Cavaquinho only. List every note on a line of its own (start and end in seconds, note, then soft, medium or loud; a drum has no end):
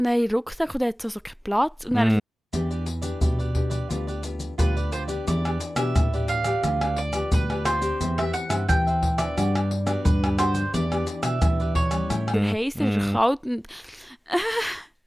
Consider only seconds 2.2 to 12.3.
2.53 2.69 E4 soft
2.53 2.69 G4 soft
2.53 2.69 B4 soft
2.53 2.69 D5 soft
2.70 2.85 G4 soft
2.70 2.85 B4 soft
2.70 2.86 D5 medium
2.86 muted cavaquinho stroke soft
3.02 3.20 G4 soft
3.02 3.19 B4 soft
3.02 3.19 D5 medium
3.21 3.37 E4 soft
3.21 3.37 G4 soft
3.21 3.38 B4 soft
3.21 3.37 D5 soft
3.39 3.70 G4 soft
3.39 3.69 B4 medium
3.39 3.69 D5 medium
3.70 3.88 G4 medium
3.70 3.88 B4 medium
3.70 3.87 D5 medium
3.89 4.05 F4 soft
3.89 4.06 G4 soft
3.89 4.06 B4 soft
3.89 4.06 D5 soft
4.07 4.22 G4 soft
4.07 4.23 B4 soft
4.07 4.23 D5 medium
4.23 muted cavaquinho stroke soft
4.58 4.74 F4 medium
4.58 4.74 G4 medium
4.58 4.75 B4 medium
4.58 4.75 D5 medium
4.76 4.92 G4 soft
4.76 4.92 B4 medium
4.76 4.92 D5 medium
4.92 5.08 F4 medium
4.92 5.09 G4 soft
4.92 5.08 B4 soft
4.92 5.07 D5 soft
5.08 5.26 G4 medium
5.08 5.25 B4 medium
5.08 5.25 D5 medium
5.28 5.43 E4 soft
5.28 5.44 G4 soft
5.28 5.44 B4 soft
5.28 5.44 D5 soft
5.45 5.60 G4 medium
5.45 5.60 B4 medium
5.45 5.60 D5 medium
5.61 muted cavaquinho stroke soft
5.77 5.94 G4 soft
5.77 5.94 B4 medium
5.77 5.93 D5 medium
5.96 6.11 E4 soft
5.96 6.12 G4 soft
5.96 6.12 B4 soft
5.96 6.12 D5 soft
6.14 6.46 G4 medium
6.14 6.45 B4 medium
6.14 6.44 D5 medium
6.45 6.63 G4 medium
6.45 6.62 B4 medium
6.45 6.62 D5 medium
6.64 6.80 F4 soft
6.64 6.80 G4 soft
6.64 6.81 B4 soft
6.64 6.81 D5 soft
6.82 6.97 G4 soft
6.82 6.97 B4 soft
6.82 6.97 D5 medium
6.98 muted cavaquinho stroke soft
7.14 7.48 G4 soft
7.14 7.48 B4 soft
7.14 7.47 D5 medium
7.50 7.64 G4 medium
7.50 7.65 B4 medium
7.50 7.66 D5 medium
7.65 7.81 F4 medium
7.65 7.82 G4 medium
7.65 7.81 B4 medium
7.65 7.80 D5 medium
7.81 7.99 G4 soft
7.81 7.98 B4 soft
7.81 7.98 D5 soft
8.00 8.16 G4 soft
8.00 8.17 B4 soft
8.00 8.16 C5 soft
8.00 8.17 E5 medium
8.18 8.33 B4 medium
8.18 8.33 C5 medium
8.18 8.34 E5 medium
8.34 muted cavaquinho stroke soft
8.49 8.67 B4 soft
8.49 8.67 C5 soft
8.49 8.66 E5 medium
8.68 8.84 G4 soft
8.68 8.85 B4 soft
8.68 8.85 C5 soft
8.68 8.85 E5 soft
8.86 9.18 B4 medium
8.86 9.18 C5 soft
8.86 9.17 E5 medium
9.18 9.35 B4 medium
9.18 9.36 C5 medium
9.18 9.35 E5 medium
9.37 9.53 F#4 soft
9.37 9.53 G4 soft
9.37 9.53 B4 soft
9.37 9.54 D5 soft
9.55 9.70 G4 soft
9.55 9.70 B4 medium
9.55 9.70 D5 medium
9.71 muted cavaquinho stroke soft
9.87 10.21 G4 soft
9.87 10.21 B4 medium
9.87 10.20 D5 medium
10.23 10.38 G4 medium
10.23 10.39 B4 medium
10.23 10.38 D5 medium
10.38 10.55 F#4 medium
10.38 10.55 G4 medium
10.38 10.54 B4 medium
10.38 10.53 D5 medium
10.54 10.72 G4 soft
10.54 10.72 B4 soft
10.54 10.71 D5 soft
10.73 10.89 E4 soft
10.73 10.90 G4 soft
10.73 10.90 B4 soft
10.73 10.90 D5 medium
10.92 11.06 G4 medium
10.92 11.07 B4 medium
10.92 11.07 D5 medium
11.07 muted cavaquinho stroke soft
11.22 11.40 G4 soft
11.22 11.40 B4 medium
11.22 11.39 D5 medium
11.42 11.58 E4 soft
11.42 11.58 G4 soft
11.42 11.58 B4 soft
11.42 11.59 D5 soft
11.60 11.91 G4 soft
11.60 11.91 B4 medium
11.60 11.89 D5 medium
11.91 12.08 G4 medium
11.91 12.08 B4 medium
11.91 12.07 D5 medium
12.10 12.25 E4 soft
12.10 12.26 A4 soft
12.10 12.26 C#5 soft
12.10 12.26 G5 soft
12.27 12.34 A4 soft
12.27 12.34 C#5 soft
12.27 12.34 G5 medium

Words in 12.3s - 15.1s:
Mm, wieder heiß, dann ist es mm. kalt und